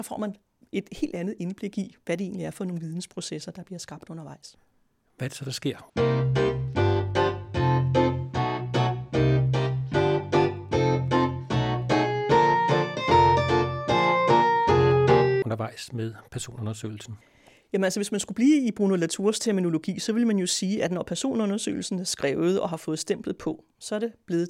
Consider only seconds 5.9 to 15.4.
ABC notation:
X:1
M:4/4
L:1/8
Q:"Swing" 1/4=152
K:Bb
V:1 name="Steel-string acoustic guitar"
z8 | z8 | z8 | z6 _A2 |
B2 d c B d3 | c2 B2 _A2 G2 |]
V:2 name="Steel-string acoustic guitar"
[C,G,B,EG] z [C,G,B,EG] z [D,F,=B,DG] z [D,F,B,DG] z | [F,CEA] z [F,CEA] z [=B,,^F,A,^D^F] z [B,,F,A,DF] z | [C,G,B,EG] z [C,G,B,EG] z [D,F,=B,DG] z [D,F,B,DG] z | [F,CEA] z [F,CEA] z [=B,,^F,A,^D^F] z [B,,F,A,DF] z |
[D,F,B,DA] z [D,F,B,DA] z [D,F,B,DA] z [D,F,B,DA] z | [D,F,B,D_A] z [D,F,B,DA] z [D,F,B,DA] z [D,F,B,DA] z |]
V:3 name="Upright bass" clef=bass
C,,4 G,,,4 | F,,,4 =B,,,4 | C,,4 G,,,4 | F,,,4 =B,,,4 |
B,,,4 F,,,4 | B,,,4 F,,,4 |]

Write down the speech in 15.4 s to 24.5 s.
undervejs med personundersøgelsen? Jamen altså, hvis man skulle blive i Bruno Latours terminologi, så vil man jo sige, at når personundersøgelsen er skrevet og har fået stemplet på, så er det blevet